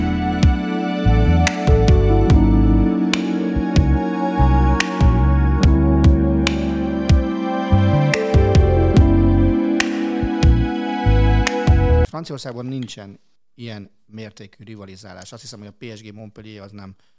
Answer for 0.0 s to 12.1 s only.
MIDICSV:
0, 0, Header, 1, 6, 480
1, 0, Start_track
1, 0, Tempo, 833333
1, 1325, Time_signature, 4, 2, 24, 8
1, 6941, End_track
2, 0, Start_track
2, 0, Title_t, "Ambient pad"
2, 0, Program_c, 0, 92
2, 0, Note_on_c, 0, 64, 69
2, 0, Note_on_c, 0, 69, 64
2, 0, Note_on_c, 0, 74, 64
2, 0, Note_on_c, 0, 78, 82
2, 1302, Note_off_c, 0, 64, 0
2, 1303, Note_off_c, 0, 78, 0
2, 1306, Note_off_c, 0, 69, 0
2, 1306, Note_off_c, 0, 74, 0
2, 1326, Note_on_c, 0, 66, 67
2, 1326, Note_on_c, 0, 73, 65
2, 1326, Note_on_c, 0, 80, 79
2, 1327, Note_on_c, 0, 70, 67
2, 3226, Note_off_c, 0, 66, 0
2, 3226, Note_off_c, 0, 70, 0
2, 3226, Note_off_c, 0, 73, 0
2, 3226, Note_off_c, 0, 80, 0
2, 3242, Note_on_c, 0, 64, 70
2, 3242, Note_on_c, 0, 74, 62
2, 3243, Note_on_c, 0, 72, 66
2, 3243, Note_on_c, 0, 79, 75
2, 5144, Note_off_c, 0, 64, 0
2, 5144, Note_off_c, 0, 74, 0
2, 5144, Note_off_c, 0, 79, 0
2, 5145, Note_off_c, 0, 72, 0
2, 5163, Note_on_c, 0, 78, 67
2, 5163, Note_on_c, 0, 80, 78
2, 5164, Note_on_c, 0, 71, 68
2, 5165, Note_on_c, 0, 64, 72
2, 6941, Note_off_c, 0, 64, 0
2, 6941, Note_off_c, 0, 71, 0
2, 6941, Note_off_c, 0, 78, 0
2, 6941, Note_off_c, 0, 80, 0
2, 6941, End_track
3, 0, Start_track
3, 0, Title_t, "Tine electric piano"
3, 0, Program_c, 1, 4
3, 0, Control_c, 1, 64, 127
3, 0, Note_on_c, 1, 54, 66
3, 0, Note_on_c, 1, 57, 62
3, 0, Note_on_c, 1, 59, 61
3, 0, Note_on_c, 1, 62, 74
3, 969, Note_on_c, 1, 69, 61
3, 1081, Note_off_c, 1, 69, 0
3, 1089, Note_on_c, 1, 66, 64
3, 1201, Note_off_c, 1, 66, 0
3, 1209, Note_on_c, 1, 64, 64
3, 1293, Note_off_c, 1, 54, 0
3, 1307, Note_off_c, 1, 59, 0
3, 1308, Note_on_c, 1, 54, 68
3, 1314, Note_off_c, 1, 62, 0
3, 1319, Note_off_c, 1, 57, 0
3, 1321, Note_on_c, 1, 58, 61
3, 1333, Control_c, 1, 64, 0
3, 1336, Note_on_c, 1, 61, 64
3, 1350, Note_on_c, 1, 63, 78
3, 1420, Control_c, 1, 64, 127
3, 1435, Note_off_c, 1, 64, 0
3, 3213, Note_off_c, 1, 54, 0
3, 3220, Note_off_c, 1, 58, 0
3, 3227, Note_off_c, 1, 61, 0
3, 3229, Note_on_c, 1, 55, 69
3, 3234, Note_off_c, 1, 63, 0
3, 3242, Note_on_c, 1, 57, 59
3, 3253, Control_c, 1, 64, 0
3, 3257, Note_on_c, 1, 60, 62
3, 3270, Note_on_c, 1, 64, 75
3, 3347, Control_c, 1, 64, 127
3, 4674, Note_off_c, 1, 64, 0
3, 4691, Note_on_c, 1, 69, 61
3, 4802, Note_off_c, 1, 69, 0
3, 4810, Note_on_c, 1, 67, 62
3, 4922, Note_off_c, 1, 67, 0
3, 4929, Note_on_c, 1, 66, 61
3, 5041, Note_off_c, 1, 66, 0
3, 5051, Note_on_c, 1, 64, 60
3, 5134, Note_off_c, 1, 55, 0
3, 5140, Note_off_c, 1, 57, 0
3, 5148, Note_off_c, 1, 60, 0
3, 5148, Note_on_c, 1, 56, 65
3, 5162, Note_on_c, 1, 59, 63
3, 5171, Control_c, 1, 64, 0
3, 5176, Note_on_c, 1, 61, 63
3, 5184, Note_off_c, 1, 64, 0
3, 5191, Note_on_c, 1, 64, 73
3, 5273, Control_c, 1, 64, 127
3, 6941, Note_off_c, 1, 56, 0
3, 6941, Note_off_c, 1, 59, 0
3, 6941, Note_off_c, 1, 61, 0
3, 6941, Note_off_c, 1, 64, 0
3, 6941, End_track
4, 0, Start_track
4, 0, Title_t, "Fingered electric bass"
4, 0, Program_c, 2, 33
4, 0, Note_on_c, 2, 28, 101
4, 222, Note_off_c, 2, 28, 0
4, 606, Note_on_c, 2, 33, 82
4, 700, Note_off_c, 2, 33, 0
4, 726, Note_on_c, 2, 40, 98
4, 821, Note_off_c, 2, 40, 0
4, 965, Note_on_c, 2, 33, 92
4, 1060, Note_off_c, 2, 33, 0
4, 1085, Note_on_c, 2, 31, 85
4, 1275, Note_off_c, 2, 31, 0
4, 1325, Note_on_c, 2, 32, 101
4, 1611, Note_off_c, 2, 32, 0
4, 2168, Note_on_c, 2, 37, 86
4, 2262, Note_off_c, 2, 37, 0
4, 2527, Note_on_c, 2, 36, 88
4, 2716, Note_off_c, 2, 36, 0
4, 2885, Note_on_c, 2, 34, 77
4, 3006, Note_off_c, 2, 34, 0
4, 3006, Note_on_c, 2, 37, 79
4, 3196, Note_off_c, 2, 37, 0
4, 3245, Note_on_c, 2, 38, 113
4, 4062, Note_off_c, 2, 38, 0
4, 4445, Note_on_c, 2, 43, 85
4, 4540, Note_off_c, 2, 43, 0
4, 4565, Note_on_c, 2, 50, 93
4, 4660, Note_off_c, 2, 50, 0
4, 4805, Note_on_c, 2, 43, 77
4, 4900, Note_off_c, 2, 43, 0
4, 4926, Note_on_c, 2, 29, 82
4, 5116, Note_off_c, 2, 29, 0
4, 5166, Note_on_c, 2, 30, 107
4, 5451, Note_off_c, 2, 30, 0
4, 6007, Note_on_c, 2, 34, 79
4, 6101, Note_off_c, 2, 34, 0
4, 6367, Note_on_c, 2, 32, 75
4, 6556, Note_off_c, 2, 32, 0
4, 6725, Note_on_c, 2, 30, 78
4, 6820, Note_off_c, 2, 30, 0
4, 6847, Note_on_c, 2, 27, 84
4, 6941, Note_off_c, 2, 27, 0
4, 6941, End_track
5, 0, Start_track
5, 0, Title_t, "Muted fingered electric bass strokes"
5, 2047, Note_on_c, 9, 29, 46
5, 2104, Note_off_c, 9, 29, 0
5, 5887, Note_on_c, 9, 29, 47
5, 5944, Note_off_c, 9, 29, 0
5, 6941, End_track
6, 0, Start_track
6, 0, Title_t, "Drums"
6, 247, Note_on_c, 9, 36, 82
6, 305, Note_off_c, 9, 36, 0
6, 846, Note_on_c, 9, 26, 97
6, 904, Note_off_c, 9, 26, 0
6, 964, Note_on_c, 9, 36, 79
6, 1021, Note_off_c, 9, 36, 0
6, 1084, Note_on_c, 9, 36, 85
6, 1142, Note_off_c, 9, 36, 0
6, 1325, Note_on_c, 9, 36, 107
6, 1382, Note_off_c, 9, 36, 0
6, 1806, Note_on_c, 9, 26, 115
6, 1863, Note_off_c, 9, 26, 0
6, 2167, Note_on_c, 9, 36, 82
6, 2224, Note_off_c, 9, 36, 0
6, 2766, Note_on_c, 9, 26, 96
6, 2824, Note_off_c, 9, 26, 0
6, 2884, Note_on_c, 9, 36, 79
6, 2941, Note_off_c, 9, 36, 0
6, 3245, Note_on_c, 9, 36, 105
6, 3302, Note_off_c, 9, 36, 0
6, 3481, Note_on_c, 9, 36, 85
6, 3539, Note_off_c, 9, 36, 0
6, 3726, Note_on_c, 9, 26, 120
6, 3784, Note_off_c, 9, 26, 0
6, 4086, Note_on_c, 9, 36, 81
6, 4144, Note_off_c, 9, 36, 0
6, 4686, Note_on_c, 9, 26, 95
6, 4744, Note_off_c, 9, 26, 0
6, 4804, Note_on_c, 9, 36, 80
6, 4861, Note_off_c, 9, 36, 0
6, 4925, Note_on_c, 9, 36, 86
6, 4982, Note_off_c, 9, 36, 0
6, 5165, Note_on_c, 9, 36, 107
6, 5222, Note_off_c, 9, 36, 0
6, 5646, Note_on_c, 9, 26, 114
6, 5703, Note_off_c, 9, 26, 0
6, 6007, Note_on_c, 9, 36, 83
6, 6064, Note_off_c, 9, 36, 0
6, 6606, Note_on_c, 9, 26, 94
6, 6664, Note_off_c, 9, 26, 0
6, 6724, Note_on_c, 9, 36, 78
6, 6781, Note_off_c, 9, 36, 0
6, 6941, End_track
0, 0, End_of_file